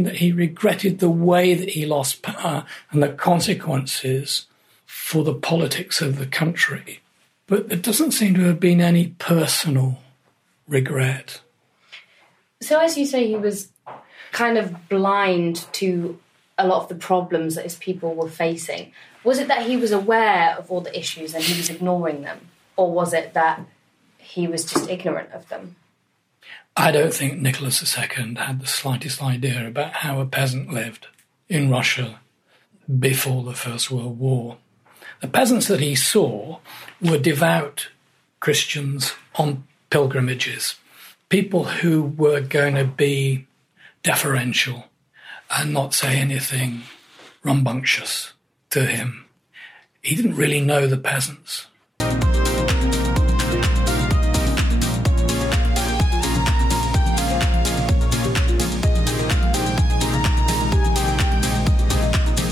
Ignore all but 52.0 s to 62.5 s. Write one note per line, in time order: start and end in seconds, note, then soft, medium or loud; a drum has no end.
52.00 55.03 A#1 medium
52.00 55.01 C3 medium
52.00 55.01 D#3 medium
52.00 55.01 G3 medium
52.00 58.79 A#3 medium
52.00 53.14 D#4 medium
52.10 52.17 C4 medium
52.10 closed hi-hat soft
52.10 maracas soft
52.21 52.70 C5 loud
52.21 52.66 C5 loud
52.21 kick loud
52.21 closed hi-hat medium
52.21 high conga loud
52.21 maracas soft
52.34 52.40 G4 medium
52.34 closed hi-hat soft
52.34 maracas soft
52.45 52.52 C4 medium
52.45 52.57 C4 medium
52.45 52.57 D#4 medium
52.45 52.57 G4 medium
52.45 52.57 A#4 loud
52.45 open hi-hat loud
52.45 maracas medium
52.57 52.64 D#4 medium
52.57 closed hi-hat soft
52.57 high conga medium
52.57 low conga medium
52.57 maracas soft
52.69 52.76 C4 medium
52.69 53.18 A#4 loud
52.69 53.16 A#4 medium
52.69 kick loud
52.69 clap loud
52.69 closed hi-hat medium
52.69 maracas soft
52.81 52.87 C4 medium
52.81 closed hi-hat soft
52.81 low conga medium
52.81 maracas soft
52.92 52.99 C4 medium
52.92 53.00 C4 medium
52.92 53.00 D#4 medium
52.92 53.00 G4 medium
52.92 53.00 A#4 medium
52.92 open hi-hat loud
52.92 high conga medium
52.92 maracas loud
53.04 53.11 C4 medium
53.04 closed hi-hat soft
53.04 maracas soft
53.16 53.23 D#4 loud
53.16 55.03 F4 medium
53.16 53.89 C5 loud
53.16 53.87 C5 loud
53.16 kick loud
53.16 closed hi-hat medium
53.16 maracas soft
53.28 53.35 G3 medium
53.28 closed hi-hat soft
53.28 high conga loud
53.28 maracas soft
53.39 53.46 G3 medium
53.39 53.84 C4 medium
53.39 53.84 D#4 medium
53.39 53.84 G4 medium
53.39 53.84 A#4 medium
53.39 clap medium
53.39 open hi-hat loud
53.39 maracas medium
53.51 53.58 F4 loud
53.51 closed hi-hat soft
53.51 maracas soft
53.63 53.70 G3 medium
53.63 kick loud
53.63 clap loud
53.63 closed hi-hat medium
53.63 maracas medium
53.75 53.82 G3 medium
53.75 closed hi-hat soft
53.75 high conga medium
53.75 maracas soft
53.86 53.98 C4 medium
53.86 53.98 D#4 medium
53.86 53.94 G4 loud
53.86 53.98 G4 medium
53.86 53.98 A#4 medium
53.86 54.11 F5 loud
53.86 54.12 F5 loud
53.86 open hi-hat loud
53.86 maracas medium
53.99 54.05 G3 medium
53.99 closed hi-hat soft
53.99 low conga medium
53.99 maracas soft
54.10 54.17 G3 medium
54.10 54.58 D#5 loud
54.10 54.58 D#5 medium
54.10 kick loud
54.10 closed hi-hat medium
54.10 high conga medium
54.10 maracas soft
54.23 54.29 D#4 medium
54.23 closed hi-hat soft
54.23 maracas soft
54.34 54.41 G3 medium
54.34 54.46 C4 medium
54.34 54.46 D#4 medium
54.34 54.46 G4 medium
54.34 54.46 A#4 loud
54.34 kick medium
54.34 open hi-hat loud
54.34 low conga medium
54.34 maracas medium
54.46 54.53 C#4 medium
54.46 open hi-hat medium
54.46 high conga medium
54.46 low conga medium
54.46 maracas soft
54.58 54.65 G3 medium
54.58 kick loud
54.58 clap loud
54.58 closed hi-hat medium
54.58 maracas medium
54.70 54.76 A#3 loud
54.70 closed hi-hat soft
54.70 maracas soft
54.81 54.88 G3 medium
54.81 54.89 C4 medium
54.81 54.89 D#4 medium
54.81 54.89 G4 medium
54.81 54.89 A#4 medium
54.81 open hi-hat loud
54.81 high conga medium
54.81 maracas medium
54.94 55.00 G3 medium
54.94 closed hi-hat soft
54.94 maracas soft
55.05 58.81 A#1 medium
55.05 58.79 C#3 medium
55.05 58.79 F3 medium
55.05 62.52 G#3 medium
55.05 58.79 F4 medium
55.05 55.12 F4 loud
55.05 55.49 C#5 loud
55.05 55.54 C#5 loud
55.05 kick loud
55.05 closed hi-hat medium
55.05 maracas medium
55.17 55.24 A#3 medium
55.17 closed hi-hat soft
55.17 high conga medium
55.17 maracas soft
55.29 55.73 A#3 medium
55.29 55.35 A#3 medium
55.29 55.73 C#4 medium
55.29 55.73 F4 medium
55.29 55.73 G#4 medium
55.29 open hi-hat loud
55.29 ride medium
55.29 maracas loud
55.41 55.47 G4 loud
55.41 closed hi-hat soft
55.41 maracas soft
55.52 55.59 A#3 medium
55.52 55.76 F5 medium
55.52 55.78 F5 loud
55.52 kick loud
55.52 clap loud
55.52 closed hi-hat medium
55.52 maracas medium
55.65 55.71 A#3 medium
55.65 closed hi-hat soft
55.65 high conga medium
55.76 55.87 A#3 medium
55.76 55.87 C#4 medium
55.76 55.87 F4 medium
55.76 55.87 G#4 medium
55.76 55.83 A#4 medium
55.76 56.00 G5 loud
55.76 56.01 G5 loud
55.76 open hi-hat loud
55.76 ride medium
55.76 maracas medium
55.88 55.94 A#3 medium
55.88 closed hi-hat soft
55.88 maracas soft
55.99 56.06 A#3 medium
55.99 56.23 G#5 loud
55.99 56.25 G#5 loud
55.99 kick loud
55.99 closed hi-hat medium
55.99 high conga loud
55.99 maracas medium
56.12 56.18 F4 medium
56.12 closed hi-hat soft
56.12 maracas soft
56.22 56.30 A#3 medium
56.22 56.34 A#3 medium
56.22 56.34 C#4 medium
56.22 56.34 F4 medium
56.22 56.35 G#4 loud
56.22 56.94 A#5 loud
56.22 open hi-hat loud
56.22 ride medium
56.22 maracas medium
56.35 56.42 C#4 medium
56.35 closed hi-hat soft
56.35 high conga medium
56.35 low conga medium
56.35 maracas soft
56.46 56.54 A#3 medium
56.46 kick loud
56.46 clap loud
56.46 closed hi-hat medium
56.46 maracas medium
56.59 56.65 C4 loud
56.59 closed hi-hat soft
56.59 low conga medium
56.59 maracas soft
56.70 56.77 A#3 medium
56.70 56.78 A#3 medium
56.70 56.78 C#4 medium
56.70 56.78 F4 medium
56.70 56.78 G#4 medium
56.70 open hi-hat loud
56.70 ride medium
56.70 high conga medium
56.70 maracas medium
56.83 56.89 A#3 medium
56.83 closed hi-hat soft
56.83 maracas soft
56.94 57.01 A#4 loud
56.94 57.19 G5 loud
56.94 57.16 G5 loud
56.94 kick loud
56.94 closed hi-hat medium
56.94 maracas medium
57.06 57.13 A#3 medium
57.06 closed hi-hat soft
57.06 high conga loud
57.06 maracas soft
57.17 57.24 A#3 medium
57.17 57.62 A#3 medium
57.17 57.62 C#4 medium
57.17 57.62 F4 medium
57.17 57.62 G#4 medium
57.17 57.90 F5 loud
57.17 57.89 F5 loud
57.17 open hi-hat loud
57.17 ride medium
57.17 maracas loud
57.30 57.36 C5 loud
57.30 closed hi-hat soft
57.30 maracas soft
57.41 kick loud
57.41 clap loud
57.41 closed hi-hat medium
57.41 maracas medium
57.54 57.60 A#3 medium
57.54 closed hi-hat soft
57.54 high conga medium
57.65 57.76 A#3 medium
57.65 57.76 C#4 medium
57.65 57.76 F4 medium
57.65 57.76 G#4 medium
57.65 57.72 D#5 medium
57.65 open hi-hat loud
57.65 ride medium
57.65 maracas loud
57.77 57.83 A#3 medium
57.77 closed hi-hat soft
57.77 low conga medium
57.77 maracas soft
57.89 57.95 A#3 medium
57.89 58.60 C#5 medium
57.89 kick loud
57.89 closed hi-hat medium
57.89 high conga medium
57.89 maracas medium
58.01 58.07 A#4 medium
58.01 closed hi-hat soft
58.01 maracas soft
58.12 58.19 A#3 medium
58.12 58.23 A#3 medium
58.12 58.23 C#4 medium
58.12 58.23 F4 medium
58.12 58.23 G#4 loud
58.12 open hi-hat loud
58.12 ride medium
58.12 low conga medium
58.12 maracas medium
58.24 58.31 G4 medium
58.24 closed hi-hat soft
58.24 high conga medium
58.24 low conga medium
58.24 maracas soft
58.36 58.43 A#3 medium
58.36 kick loud
58.36 clap loud
58.36 closed hi-hat medium
58.36 maracas medium
58.48 58.54 F4 loud
58.48 closed hi-hat soft
58.48 maracas soft
58.60 58.67 A#3 medium
58.60 58.66 A#3 medium
58.60 58.67 C#4 medium
58.60 58.67 F4 medium
58.60 58.67 G#4 medium
58.60 open hi-hat loud
58.60 ride medium
58.60 high conga loud
58.60 maracas loud
58.72 58.78 A#3 medium
58.72 closed hi-hat soft
58.72 maracas soft
58.83 62.52 A#1 medium
58.83 62.52 C3 medium
58.83 62.52 D#3 medium
58.83 62.52 D#4 loud
58.83 58.90 G#4 loud
58.83 59.27 D#5 loud
58.83 59.32 D#5 loud
58.83 kick loud
58.83 closed hi-hat medium
58.83 maracas medium
58.95 59.02 G#3 medium
58.95 closed hi-hat soft
58.95 high conga medium
58.95 maracas soft
59.07 59.13 G#3 medium
59.07 59.51 C4 medium
59.07 59.51 D#4 medium
59.07 59.51 G4 medium
59.07 59.51 G#4 medium
59.07 open hi-hat loud
59.07 ride medium
59.07 maracas loud
59.19 59.25 A#4 loud
59.19 closed hi-hat soft
59.19 maracas soft
59.30 59.37 G#3 medium
59.30 59.54 F5 medium
59.30 59.53 F5 loud
59.30 kick loud
59.30 clap loud
59.30 closed hi-hat medium
59.30 maracas medium
59.43 59.49 G#3 medium
59.43 closed hi-hat soft
59.43 high conga medium
59.54 59.65 C4 medium
59.54 59.65 D#4 medium
59.54 59.65 G4 medium
59.54 59.65 G#4 medium
59.54 59.61 C5 loud
59.54 59.79 G5 loud
59.54 59.76 G5 loud
59.54 open hi-hat loud
59.54 ride medium
59.54 maracas loud
59.66 59.72 G#3 medium
59.66 closed hi-hat soft
59.66 maracas soft
59.78 60.01 G#5 loud
59.78 60.03 G#5 loud
59.78 kick loud
59.78 closed hi-hat medium
59.78 high conga loud
59.78 maracas medium
59.90 59.96 G#4 medium
59.90 closed hi-hat soft
59.90 maracas soft
60.01 60.08 G#3 medium
60.01 60.12 C4 medium
60.01 60.12 D#4 medium
60.01 60.12 G4 medium
60.01 60.12 G#4 loud
60.01 60.72 A#5 loud
60.01 60.74 A#5 loud
60.01 open hi-hat loud
60.01 ride medium
60.01 maracas loud
60.13 60.20 F4 medium
60.13 closed hi-hat soft
60.13 high conga medium
60.13 low conga medium
60.13 maracas soft
60.25 60.32 G#3 medium
60.25 kick loud
60.25 clap loud
60.25 closed hi-hat medium
60.25 maracas medium
60.37 60.43 D#4 loud
60.37 closed hi-hat soft
60.37 low conga medium
60.37 maracas soft
60.48 60.55 G#3 medium
60.48 60.55 C4 medium
60.48 60.55 D#4 medium
60.48 60.55 G4 medium
60.48 60.56 G#4 medium
60.48 open hi-hat loud
60.48 ride medium
60.48 high conga medium
60.48 maracas loud
60.61 60.67 G#3 medium
60.61 closed hi-hat soft
60.61 maracas soft
60.72 60.79 G4 loud
60.72 60.96 G#5 loud
60.72 60.95 G#5 loud
60.72 kick loud
60.72 closed hi-hat medium
60.72 maracas medium
60.84 60.91 G#3 medium
60.84 closed hi-hat soft
60.84 high conga loud
60.84 maracas soft
60.96 61.02 G#3 medium
60.96 61.40 C4 medium
60.96 61.40 D#4 medium
60.96 61.40 G4 medium
60.96 61.40 G#4 medium
60.96 61.63 G5 loud
60.96 61.68 G5 loud
60.96 open hi-hat loud
60.96 ride medium
60.96 maracas loud
61.08 61.14 G#4 loud
61.08 closed hi-hat soft
61.08 maracas soft
61.19 61.26 G#3 medium
61.19 kick loud
61.19 clap loud
61.19 closed hi-hat medium
61.19 maracas medium
61.32 61.38 G#3 medium
61.32 closed hi-hat soft
61.32 high conga medium
61.43 61.54 C4 medium
61.43 61.54 D#4 medium
61.43 61.54 G4 medium
61.43 61.54 G#4 medium
61.43 61.50 C5 loud
61.43 open hi-hat loud
61.43 ride medium
61.43 maracas loud
61.55 61.61 G#3 medium
61.55 closed hi-hat soft
61.55 low conga medium
61.55 maracas soft
61.66 61.73 G#3 medium
61.66 62.37 D#5 medium
61.66 62.38 D#5 medium
61.66 kick loud
61.66 closed hi-hat medium
61.66 high conga loud
61.66 maracas medium
61.79 61.85 G4 loud
61.79 closed hi-hat soft
61.79 maracas soft
61.90 61.97 G#3 medium
61.90 62.01 C4 medium
61.90 62.01 D#4 medium
61.90 62.01 G4 medium
61.90 62.01 G#4 loud
61.90 kick medium
61.90 open hi-hat loud
61.90 ride medium
61.90 low conga medium
61.90 maracas medium
62.02 62.09 F4 medium
62.02 closed hi-hat soft
62.02 high conga medium
62.02 low conga medium
62.02 maracas soft
62.14 62.20 G#3 medium
62.14 kick loud
62.14 clap loud
62.14 closed hi-hat medium
62.14 maracas medium
62.26 62.32 D#4 loud
62.26 closed hi-hat soft
62.26 maracas soft
62.37 62.44 G#3 medium
62.37 62.44 C4 medium
62.37 62.44 D#4 medium
62.37 62.44 G4 medium
62.37 62.44 G#4 medium
62.37 open hi-hat loud
62.37 ride medium
62.37 high conga medium
62.37 maracas medium